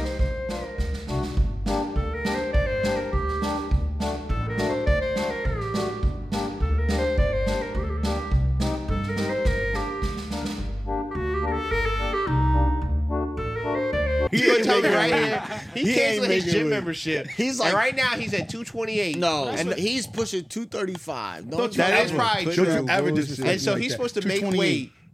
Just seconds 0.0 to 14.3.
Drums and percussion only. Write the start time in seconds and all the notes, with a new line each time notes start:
0.05 snare
0.19 kick, snare
0.49 snare
0.78 kick, snare
0.93 snare
1.07 snare
1.22 snare
1.37 kick
1.66 snare
1.96 kick
2.25 snare
2.54 kick
2.83 snare
3.13 kick
3.28 snare
3.42 snare
3.56 snare
3.71 kick
4.00 snare
4.29 kick
4.58 snare
4.87 kick
5.16 snare
5.45 kick
5.60 snare
5.74 snare
6.03 kick
6.32 snare
6.60 kick
6.89 snare
7.18 kick
7.46 snare
7.75 kick
8.03 snare
8.32 kick
8.60 snare
8.88 kick
9.03 snare
9.17 snare
9.45 kick, snare
9.74 snare
10.02 kick, snare
10.17 snare
10.30 snare
10.45 snare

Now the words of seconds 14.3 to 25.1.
He gonna tell me right here. He, He ain't canceled his making gym weight. membership. He's and like- right now he's at 228. No, and and he's pushing 235. Don't Look, you that is ever probably true. Don't you ever disrespect and so like he's that. supposed to make 228. weight